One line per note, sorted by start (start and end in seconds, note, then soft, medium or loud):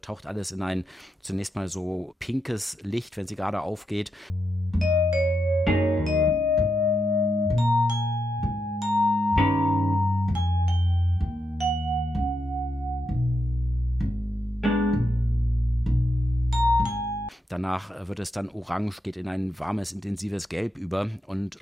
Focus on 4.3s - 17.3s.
4.30 4.70 F#2 medium
4.73 5.63 F2 medium
4.81 5.07 D#5 medium
5.13 5.97 C#5 medium
5.67 5.97 F#2 medium
5.67 6.21 F#3 medium
5.67 6.21 A#3 medium
5.67 6.22 D#4 medium
5.67 6.22 G#4 medium
5.97 6.27 D#2 soft
6.06 7.41 D#5 medium
6.27 6.56 C#2 medium
6.57 7.48 G#2 medium
7.50 8.40 A#2 medium
7.58 7.84 A#5 medium
7.90 8.74 G#5 medium
8.43 9.33 G#2 medium
8.82 10.18 A#5 medium
9.36 10.26 G2 medium
9.36 9.92 D#3 medium
9.36 9.92 C#4 medium
9.36 9.92 G4 medium
9.36 9.93 B4 medium
10.28 11.18 F2 medium
10.35 10.62 G#5 medium
10.68 11.53 G5 medium
11.21 12.11 D#2 medium
11.61 12.97 F#5 medium
12.15 13.04 C#2 medium
13.09 13.98 B1 medium
14.00 14.90 G#1 medium
14.64 14.90 G#3 medium
14.64 14.91 B3 medium
14.64 14.91 D4 medium
14.93 15.83 A#1 medium
15.86 16.75 B1 medium
16.53 16.80 A#5 medium
16.80 17.29 G#1 medium
16.86 17.29 G#5 medium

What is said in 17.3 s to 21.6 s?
Danach wird es dann orange, geht in ein warmes, intensives Gelb über über und